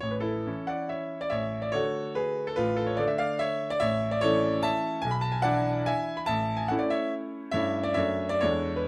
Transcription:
<<
  \new Staff \with { instrumentName = "Grand piano" } { \time 3/4 \key a \major \tempo 4 = 143 cis''16 b'16 <e' a'>4 <d'' fis''>8 <cis'' e''>8. d''16 | <cis'' e''>8. d''16 <a' cis''>4 <gis' b'>8. a'16 | <f' b'>8 a'16 cis''16 d''16 e''16 <d'' f''>8 <cis'' e''>8. d''16 | <cis'' e''>8. d''16 <a' cis''>4 <e'' a''>4 |
gis''16 b''16 a''16 gis''16 <d'' fis''>4 <e'' gis''>8. b''16 | <e'' a''>8. gis''16 fis''16 d''16 <cis'' e''>8 r4 | <cis'' e''>8. d''16 <cis'' e''>8. d''16 <a' cis''>8. b'16 | }
  \new Staff \with { instrumentName = "Grand piano" } { \time 3/4 \key a \major a,,4 <e cis' e'>2 | a,,4 <d a fis'>2 | a,,4 <d a d'>2 | a,,4 <e a cis'>2 |
b,,4 <e d' e'>2 | a,,4 <a cis' e'>2 | <g, a cis' e'>4 <fis, a d'>4 <e, gis d' e'>4 | }
>>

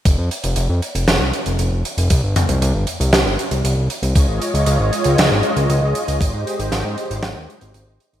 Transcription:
<<
  \new Staff \with { instrumentName = "Supersaw synth" } { \time 4/4 \key f \minor \tempo 4 = 117 << { r1 | r1 | <aes ees''>1~ | <aes ees''>1 | } \\ { r1 | r1 | <f' des''>1 | <g' c''>1 | } >> }
  \new Staff \with { instrumentName = "Analog synth bass" } { \clef bass \time 4/4 \key f \minor f,,16 f,16 r16 f,,16 f,,16 f,16 r16 f,,16 f,,16 c,16 r16 f,,16 f,,16 f,,16 r16 f,,16 | c,16 g,,16 r16 c,16 c,16 g,,16 r16 c,16 c,16 g,,16 r16 c,16 c,16 c,16 r16 c,16 | des,16 aes,,16 r16 des,16 des,16 aes,,16 r16 des,16 des,16 aes,,16 r16 des,16 des,16 des,16 r16 des,16 | aes,,16 aes,16 r16 aes,,16 aes,,16 aes,16 r16 aes,,16 aes,,16 ees,16 r16 aes,,16 aes,,16 aes,,16 r16 aes,,16 | }
  \new DrumStaff \with { instrumentName = "Drums" } \drummode { \time 4/4 <hh bd>8 hh16 hh16 hh8 hh16 hh16 <hh sn>8 hh16 hh16 hh8 hh16 hh16 | <hh bd>8 <hh toml>16 hh16 hh8 hh16 hh16 <hh sn>8 hh16 hh16 hh8 hh16 hh16 | <hh bd>8 hh16 hh16 hh8 hh16 hh16 <hh sn>8 hh16 hh16 hh8 hh16 hh16 | <hh bd>8 hh16 hh16 <hh sn>8 hh16 hh16 <hh sn>8 hh16 hh16 hh8 hh16 hh16 | }
>>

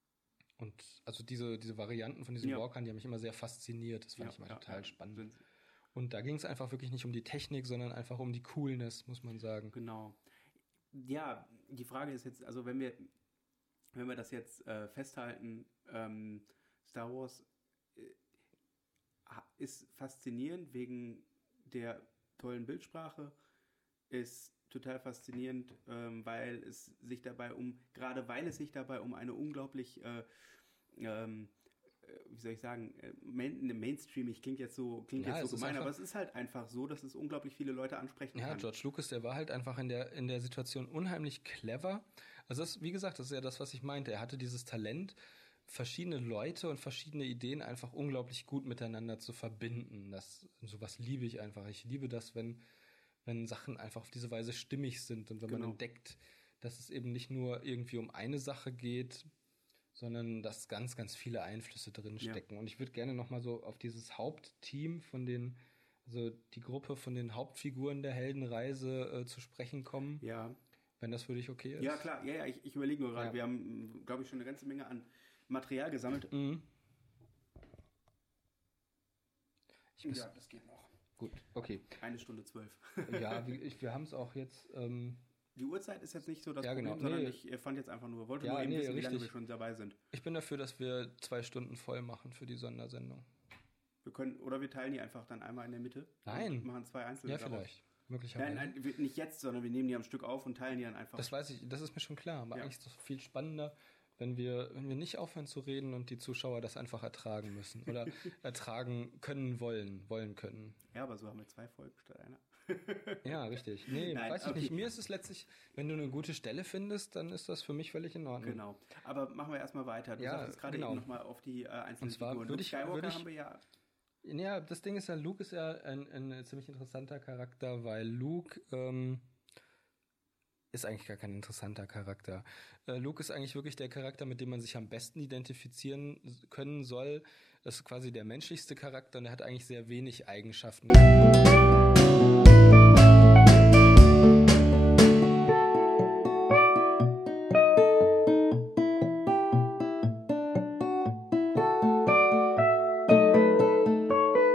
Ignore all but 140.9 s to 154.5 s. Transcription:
<<
  \new Staff \with { instrumentName = "Clean electric guitar" } { \time 3/4 \key d \major \tempo 4 = 118 e''4 d''4. r8 | b'8 d''8 e''8. fis''16 e''8 d''8~ | d''2~ d''8 r8 | a'2 d''4 |
r4 dis''4. r8 | r2. | r2. | a'4 d''4 e''4 |
dis''8 b'4 r8 cis''8 b'8 | }
  \new Staff \with { instrumentName = "French horn" } { \time 3/4 \key d \major g'2 fis'4 | e'4 cis'4 e'4 | fis'4 d'4. r8 | r2. |
r2. | r2. | r2. | r2. |
r2. | }
  \new Staff \with { instrumentName = "Tonewheel organ" } { \time 3/4 \key d \major << { <g e'>2. | <e d'>4 <e cis'>2 | <d fis'>2. | r2. |
r2. | r2. | r2. | r2. |
r2. | } \\ { b2. | a2.~ | a2. | r2. |
r2. | r2. | r2. | r2. |
r2. | } >> }
  \new Staff \with { instrumentName = "Steel-string acoustic guitar" } { \time 3/4 \key d \major << { r8 a16 b8. e'4. | r8 a4 a4 e'8 | r8 a4 d'8 a8 fis'8~ | fis'8 e'4 fis'4 e'8 |
r8 dis'4 a'4 dis'8 | r8 e'4 g'4 e'8 | r8 d'4 fis'8 r8 e'8 | fis'8 a8 fis'8 a4. |
<fis a dis' a'>8 a8 a'8 a4. | } \\ { b,4 e4 cis8 b,8 | a,4 a,4 e4 | d4 fis4 fis4 | d4 fis4 a,4 |
b,4 fis4 fis,4 | b,4 e4 b,4 | a,4 fis4 a,4 | d4 fis4 a,4 |
b,4 fis4 fis,4 | } >> }
  \new Staff \with { instrumentName = "Upright bass" } { \clef bass \time 3/4 \key d \major b,,2 r4 | a,,4 a,,2 | d,2 r4 | r2. |
r2. | r2. | r2. | r2. |
r2. | }
  \new DrumStaff \with { instrumentName = "Drums" } \drummode { \time 3/4 <bd cymr>4 <cymr sn>4 <cymr sn>4 | <bd cymr>4 <cymr sn>4 <cymr sn>8 cymr8 | <bd cymr>4 <cymr sn>4 <cymr sn>4 | r4 r4 r4 |
r4 r4 r4 | r4 r4 r4 | r4 r4 r4 | r4 r4 r4 |
r4 r4 r4 | }
>>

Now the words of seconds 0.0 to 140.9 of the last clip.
Und also diese, diese Varianten von diesen Ja. Walkern, die haben mich immer sehr fasziniert. Das fand ja, ich immer total spannend. Sind- Und da ging es einfach wirklich nicht um die Technik, sondern einfach um die Coolness, muss man sagen. Genau. Ja, die Frage ist jetzt, also wenn wir, wenn wir das jetzt äh, festhalten, ähm, Star Wars äh, ist faszinierend wegen der tollen Bildsprache, ist total faszinierend, ähm, weil es sich dabei um, gerade weil es sich dabei um eine unglaublich äh, ähm, äh, wie soll ich sagen, äh, main, mainstreamig klingt jetzt so, klingt Ja, jetzt so gemein, einfach- aber es ist halt einfach so, dass es unglaublich viele Leute ansprechen Ja, kann. George Lucas, der war halt einfach in der, in der Situation unheimlich clever. Also das, wie gesagt, das ist ja das, was ich meinte. Er hatte dieses Talent, verschiedene Leute und verschiedene Ideen einfach unglaublich gut miteinander zu verbinden. Das, sowas liebe ich einfach. Ich liebe das, wenn, wenn Sachen einfach auf diese Weise stimmig sind und wenn man Genau. entdeckt, dass es eben nicht nur irgendwie um eine Sache geht, sondern dass ganz, ganz viele Einflüsse drin Ja. stecken. Und ich würde gerne nochmal so auf dieses Hauptteam von den, also die Gruppe von den Hauptfiguren der Heldenreise äh, zu sprechen kommen, Ja, wenn das für dich okay ist. ja klar, ja, ja, ich, ich überlege nur gerade, Ja. wir haben, glaube ich, schon eine ganze Menge an Material gesammelt. Mhm. Ich muss, Ja, das geht noch. Gut, okay. Eine Stunde zwölf. Ja, ich, wir haben es auch jetzt. Ähm, Die Uhrzeit ist jetzt nicht so das Ja, Problem, genau. sondern Nee. ich fand jetzt einfach nur, wollte Ja, nur eben nee, wissen, wie lange richtig. wir schon dabei sind. ich bin dafür, dass wir zwei Stunden voll machen für die Sondersendung. Wir können, oder wir teilen die einfach dann einmal in der Mitte. Nein. Machen zwei einzelne Ja, vielleicht. Möglicherweise. Nein, nein, nicht jetzt, sondern wir nehmen die am Stück auf und teilen die dann einfach. Das weiß ich, das ist mir schon klar. Aber Ja. eigentlich ist es doch viel spannender, wenn wir, wenn wir nicht aufhören zu reden und die Zuschauer das einfach ertragen müssen. Oder ertragen können wollen, wollen können. ja, aber so haben wir zwei Folgen statt einer. Ja, richtig. Nee, Nein, weiß ich nicht. Mir ist es letztlich, wenn du eine gute Stelle findest, dann ist das für mich völlig in Ordnung. Genau. Aber machen wir erstmal weiter. Du Ja, sagtest gerade genau. eben nochmal auf die äh, einzelnen Und zwar Figuren. würde Luke ich- Skywalker würde ich- haben wir ja. Ja, das Ding ist ja, Luke ist ja ein, ein ziemlich interessanter Charakter, weil Luke ähm, ist eigentlich gar kein interessanter Charakter. Äh, Luke ist eigentlich wirklich der Charakter, mit dem man sich am besten identifizieren können soll. Das ist quasi der menschlichste Charakter und er hat eigentlich sehr wenig Eigenschaften.